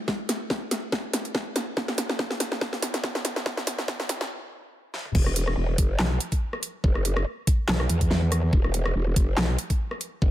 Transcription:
0.08 kick, snare
0.29 snare, closed hi-hat
0.50 kick, snare
0.71 snare, closed hi-hat
0.92 kick, snare
1.13 snare, closed hi-hat
1.25 closed hi-hat
1.35 kick, snare
1.56 snare, closed hi-hat
1.77 kick, snare
1.88 snare
1.98 snare, closed hi-hat
2.09 snare
2.19 kick, snare
2.31 snare
2.40 snare, closed hi-hat
2.52 snare
2.61 kick, snare
2.73 snare
2.82 snare, closed hi-hat
2.94 snare, closed hi-hat
3.04 kick, snare
3.15 snare
3.25 snare, closed hi-hat
3.36 snare
3.46 kick, snare
3.57 snare
3.67 snare, closed hi-hat
3.79 snare
3.88 kick, snare
4.00 snare
4.09 snare, closed hi-hat
4.21 snare
4.94 snare
5.05 mid tom
5.15 E1, kick, crash
5.26 cross-stick
5.36 closed hi-hat
5.47 cross-stick
5.57 E1
5.78 F#1, kick, closed hi-hat
5.99 B1, cross-stick, snare, clap
6.20 closed hi-hat
6.32 kick, closed hi-hat
6.53 cross-stick
6.63 closed hi-hat
6.84 F#1, kick
6.95 cross-stick
7.05 closed hi-hat
7.17 cross-stick
7.47 kick, closed hi-hat
7.68 B1, snare, clap
7.80 cross-stick
7.89 E2, closed hi-hat
8.01 kick, closed hi-hat
8.11 snare
8.32 cross-stick, closed hi-hat
8.53 E1, kick
8.64 cross-stick
8.74 closed hi-hat
8.86 cross-stick
8.95 E1
9.16 F#1, kick, closed hi-hat
9.37 B1, cross-stick, snare, clap
9.59 closed hi-hat
9.70 kick, closed hi-hat
9.91 cross-stick
10.01 closed hi-hat
10.22 F#1, kick

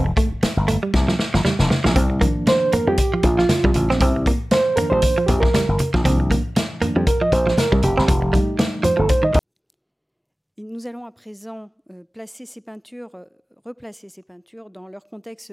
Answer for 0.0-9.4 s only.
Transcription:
0.06 muted clean electric guitar stroke
0.17 A3, kick, closed hi-hat
0.32 muted slap bass stroke
0.43 muted clean electric guitar stroke, muted slap bass stroke, snare, closed hi-hat, high conga
0.57 G1
0.68 A3, closed hi-hat, low conga
0.83 G3
0.94 C2, kick, snare, muted conga
1.08 F3, snare
1.19 muted clean electric guitar stroke, snare
1.34 G1 F3, snare
1.45 G3, snare, high conga
1.59 F1, snare, high conga
1.70 muted clean electric guitar stroke, snare, high conga
1.84 A#1 F3, snare
1.96 C2 C4, kick, closed hi-hat, muted conga
2.10 muted clean electric guitar stroke
2.21 D#3 F3 A#3 D4, kick, closed hi-hat
2.47 C5, muted clean electric guitar stroke, snare, closed hi-hat, high conga
2.72 A#3 A#4, muted slap bass stroke, closed hi-hat, low conga
2.87 F2 G3 G4
2.97 kick, closed hi-hat, muted conga
3.14 F3
3.23 A#1 F4, muted clean electric guitar stroke, kick, closed hi-hat, muted conga
3.38 F3 F4, snare
3.49 snare, closed hi-hat, high conga
3.64 C2 G3, kick
3.74 A1, muted clean electric guitar stroke, closed hi-hat, high conga
3.89 A#1 C4, snare
4.00 C2 C4, kick, closed hi-hat, muted conga
4.16 muted clean electric guitar stroke
4.26 A#3, kick, closed hi-hat
4.51 C5, muted clean electric guitar stroke, snare, closed hi-hat, high conga
4.76 D#3 F3 A#3 D4 A#4, muted slap bass stroke, closed hi-hat, low conga
4.90 A#1 G3 C5
5.02 kick, closed hi-hat, muted conga
5.18 F3
5.26 A#1 G4, muted clean electric guitar stroke, kick, closed hi-hat, low conga
5.40 F3 A#4, kick, snare
5.54 G3, muted slap bass stroke, snare, closed hi-hat, high conga
5.68 G1
5.79 muted clean electric guitar stroke, closed hi-hat, high conga
5.94 A#1 F3, kick, snare
6.04 C2 D#3 F3 A#3 C4 D4, kick, closed hi-hat, muted conga
6.20 muted clean electric guitar stroke
6.31 A#3, kick, closed hi-hat
6.56 muted clean electric guitar stroke, snare, closed hi-hat, high conga
6.81 D#3 F3 A#3 D4, muted slap bass stroke, closed hi-hat, low conga
6.96 F2 G3
7.07 A#4, kick, closed hi-hat, muted conga
7.21 F3 D#5
7.32 A#1 C5, muted clean electric guitar stroke, kick, closed hi-hat
7.47 F3, snare
7.57 A#4, snare, closed hi-hat, high conga
7.72 C2 G3, kick
7.82 F1 G4, muted clean electric guitar stroke, closed hi-hat, high conga
7.97 G1 C4, snare
8.08 F1 F3, kick, closed hi-hat, muted conga
8.22 muted clean electric guitar stroke
8.33 G3 A3 D#4, kick, closed hi-hat
8.59 muted clean electric guitar stroke, snare, closed hi-hat, high conga
8.83 F3 C5, muted slap bass stroke, closed hi-hat, low conga
8.97 G1 F3 A4
9.09 C5, kick, closed hi-hat, muted conga
9.23 D#3 D#5
9.33 G1 D#5, muted clean electric guitar stroke, kick, closed hi-hat, muted conga, low conga

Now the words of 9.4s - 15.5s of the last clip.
nous allons à présent euh, placer ces peintures, euh, replacer ces peintures dans leur contexte